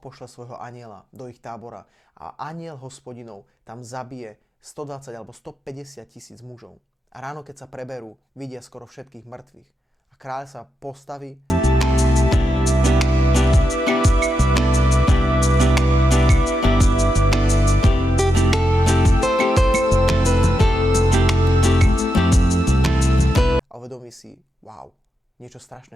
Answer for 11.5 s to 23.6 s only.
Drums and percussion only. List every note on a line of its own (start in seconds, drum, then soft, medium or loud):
11.64 shaker soft
11.81 finger snap medium
11.98 shaker medium
12.16 shaker soft
12.32 kick loud
12.32 shaker soft
12.67 shaker medium
12.85 shaker soft
13.01 finger snap medium
13.01 shaker soft
13.36 shaker medium
13.54 kick loud
13.54 shaker soft
13.70 shaker soft
13.88 claves medium
14.05 kick loud
14.05 shaker medium
14.22 claves medium
14.22 shaker soft
14.40 shaker soft
14.57 finger snap medium
14.74 shaker medium
14.92 shaker soft
15.08 kick loud
15.08 shaker soft
15.43 shaker medium
15.61 shaker soft
15.77 finger snap medium
15.77 shaker soft
16.12 shaker medium
16.29 kick loud
16.29 claves medium
16.29 shaker soft
16.47 shaker soft
16.80 kick loud
16.80 shaker medium
16.99 shaker soft
17.15 shaker soft
17.33 finger snap medium
17.50 shaker medium
17.67 shaker soft
17.84 kick loud
17.84 muted conga soft
17.84 shaker soft
18.19 shaker medium
18.36 high conga medium
18.36 shaker soft
18.53 finger snap medium
18.53 muted conga medium
18.53 shaker soft
18.88 shaker medium
19.05 kick loud
19.05 muted conga soft
19.05 high conga medium
19.05 shaker soft
19.23 shaker soft
19.40 claves medium
19.57 kick loud
19.57 shaker medium
19.74 muted conga medium
19.74 claves medium
19.74 shaker soft
19.92 shaker soft
20.09 finger snap medium
20.09 low conga medium
20.25 muted conga soft
20.25 shaker medium
20.43 low conga medium
20.43 shaker soft
20.60 kick loud
20.60 shaker soft
20.95 muted conga medium
20.95 shaker medium
21.13 high conga medium
21.13 shaker soft
21.29 finger snap medium
21.29 shaker soft
21.47 muted conga soft
21.64 shaker medium
21.81 kick loud
21.81 high conga medium
21.81 claves medium
21.81 shaker soft
21.98 shaker soft
22.15 muted conga medium
22.33 kick loud
22.33 shaker medium
22.51 shaker soft
22.67 muted conga medium
22.67 shaker soft
22.84 finger snap medium
22.84 low conga medium
23.02 shaker medium
23.18 low conga medium
23.18 shaker soft
23.35 kick loud
23.35 muted conga medium
23.35 shaker soft